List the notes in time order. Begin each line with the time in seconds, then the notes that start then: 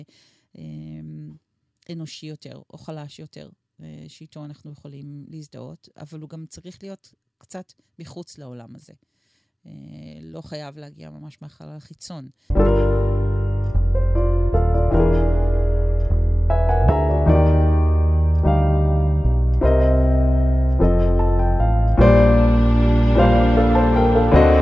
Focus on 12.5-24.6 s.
12.55 G1 G3 D4 F4
12.60 A4
12.66 A#4
13.74 F1
13.95 C5
14.15 F4 D5
14.53 D#1 A4 F5
14.74 F4 D5
14.91 E1 E3 D4 G4 A#4
14.99 G#4
16.10 E1
16.50 B4 E5 G#5
16.69 A#4 F#5 G#5
16.88 D2 G#4 E5 A#5
17.09 F#4 D5
17.26 D#2 D#3 D#4 F#4 D5
17.35 G4
18.43 D2 G3 D#4 G4 F5
19.24 B1
19.61 C2 C3 C4 A#4 D#5
20.79 F1 F3 C4 A4
20.83 D#5
21.19 A5
21.39 G5
21.59 A1 F5
21.97 A#1 A#2 G3 A#3 D4 C5 D5
23.15 A#2 G3 C5 F5
23.57 A4 F5
23.75 C5 A5
23.96 A#4 G5
24.15 A4 F5
24.31 D2 D3 C4 D#4 F#4
24.36 D#5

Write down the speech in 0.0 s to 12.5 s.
um, אנושי יותר, או חלש יותר, שאיתו אנחנו יכולים להזדהות, אבל הוא גם צריך להיות קצת מחוץ לעולם הזה. לא חייב להגיע ממש מהחלל החיצון,